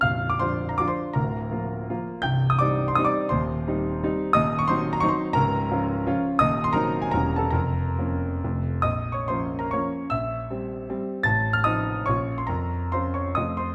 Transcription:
<<
  \new Staff \with { instrumentName = "Grand piano" } { \time 3/4 \key bes \major \tempo 4 = 159 <f'' f'''>8. d'''16 <c'' c'''>8. bes''16 d'''16 <c'' c'''>8. | <bes' bes''>2~ <bes' bes''>8 r8 | <g'' g'''>8. ees'''16 <d'' d'''>8. c'''16 ees'''16 <d'' d'''>8. | <c'' c'''>2~ <c'' c'''>8 r8 |
\key bes \minor <ees'' ees'''>8. des'''16 <c'' c'''>8. bes''16 des'''16 <c'' c'''>8. | <bes' bes''>2~ <bes' bes''>8 r8 | <ees'' ees'''>8. c'''16 <bes' bes''>8. aes''16 \tuplet 3/2 { <bes' bes''>4 <a' a''>8 } | <bes' bes''>2 r4 |
\tuplet 3/2 { <ees'' ees'''>4 <des'' des'''>8 <c'' c'''>4 <bes' bes''>8 } <des'' des'''>4 | <e'' e'''>2~ <e'' e'''>8 r8 | <a'' a'''>8. f'''16 <ees'' ees'''>4 <des'' des'''>8. c'''16 | <bes' bes''>4 <c'' c'''>8 <des'' des'''>8 <ees'' ees'''>8 <c'' c'''>8 | }
  \new Staff \with { instrumentName = "Grand piano" } { \clef bass \time 3/4 \key bes \major <bes,,, bes,,>4 <f d' f'>4 <f d' f'>4 | <d,, d,>4 <f bes f'>4 <f bes f'>4 | <c,, c,>4 <g c' ees'>4 <g c' ees'>4 | <ees,, ees,>4 <g c' ees'>4 <g c' ees'>4 |
\key bes \minor <ees,, ees,>4 <ges c' ees'>4 <ges c' ees'>4 | <des,, des,>4 <f des' f'>4 <f des' f'>4 | <ees,, ees,>4 <ges c' ees'>4 <e,, e, g bes cis'>4 | <f,, f,>4 <f bes des'>4 <f,, f, f a c'>4 |
bes,,4 <f bes des'>4 <f bes des'>4 | bes,,4 <g c'>4 <g c'>4 | a,,4 <f c' ees'>4 <bes,, f des' f'>4 | f,4 <f des' f'>4 <f, a c' f'>4 | }
>>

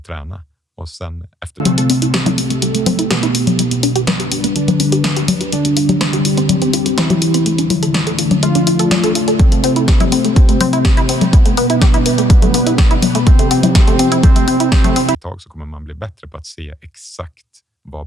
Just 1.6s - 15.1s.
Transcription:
<<
  \new Staff \with { instrumentName = "Analog synth pad" } { \time 4/4 \key a \minor \tempo 4 = 124 <a g' a'>1 | <g d' b'>1 | <g c' g'>1 | <d a d'>1 |
<g' c''>1 | <g d' b'>1 | <f c' g'>1 | }
  \new Staff \with { instrumentName = "Synth arpeggio sound" } { \time 4/4 \key a \minor g16 a16 c'16 e'16 g'16 e'16 c'16 a16 g16 a16 c'16 e'16 g'16 e'16 c'16 a16 | g16 b16 d'16 g'16 b'16 g'16 d'16 b16 g16 b16 d'16 g'16 b'16 g'16 d'16 g'16 | g16 c'16 f'16 g'16 c''16 g'16 f'16 c'16 g16 c'16 f'16 g'16 c''16 g'16 f'16 c'16 | a16 d'16 f'16 a'16 d''16 a'16 f'16 d'16 a16 d'16 f'16 a'16 d''16 a'16 f'16 a'16 |
g16 a16 c'16 e'16 g'16 e'16 c'16 a16 g16 a16 c'16 e'16 g'16 e'16 c'16 a16 | g16 a16 b16 e'16 g'16 e'16 b16 a16 g16 a16 b16 e'16 g'16 e'16 b16 a16 | g16 a16 c'16 e'16 g16 a16 c'16 e'16 g16 a16 c'16 e'16 g16 a16 c'16 e'16 | }
  \new Staff \with { instrumentName = "Analog polysynth" } { \clef bass \time 4/4 \key a \minor <c c'>2. <b, b>4~ | <b, b>2 <d d'>2 | <d d'>2. <e e'>4~ | <e e'>2 <f f'>2 |
<c c'>2 <c c'>2 | <b, b>2 <b, b>2 | <c c'>4 <c c'>4 <c c'>4 <c c'>4 | }
  \new DrumStaff \with { instrumentName = "Drums" } \drummode { \time 4/4 <cgl hh>16 hh16 hho16 hh16 <hh sn>16 <cgl hh>16 hho16 hh16 hh16 hh16 <cgl hho>16 hh16 <hh sn>16 hh16 hho16 <cgl hh>16 | hh16 hh16 hho16 hh16 <cgl hh sn>16 hh16 hho16 hh16 hh16 <cgl hh>16 hho16 hh16 <hh sn>16 hh16 <cgl hho>16 hh16 | hh16 hh16 hho16 <cgl hh>16 <hh sn>16 hh16 hho16 hh16 <cgl hh>16 hh16 hho16 hh16 <hh sn>16 <cgl hh>16 hho16 hh16 | hh16 hh16 <cgl hho>16 hh16 <hh sn>16 hh16 hho16 <cgl hh>16 hh16 hh16 hho16 hh16 <cgl hh sn>16 hh16 hho16 hh16 |
<cgl hh bd>16 hh16 hho16 hh16 <hh bd sn>16 <cgl hh>16 hho16 hh16 <hh bd>16 hh16 <cgl hho>16 hh16 <hh bd sn>16 hh16 hho16 <cgl hh>16 | <hh bd>16 hh16 hho16 hh16 <cgl hh bd sn>16 hh16 hho16 hh16 <hh bd>16 <cgl hh>16 hho16 hh16 <hh bd sn>16 hh16 <cgl hho>16 hh16 | <hh bd>16 hh16 hho16 <cgl hh>16 <hh bd sn>16 hh16 hho16 hh16 <cgl hh bd>16 hh16 hho16 hh16 <hh bd sn>16 <cgl hh>16 hho16 hh16 | }
>>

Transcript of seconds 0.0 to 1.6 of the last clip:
träna. Och sen efter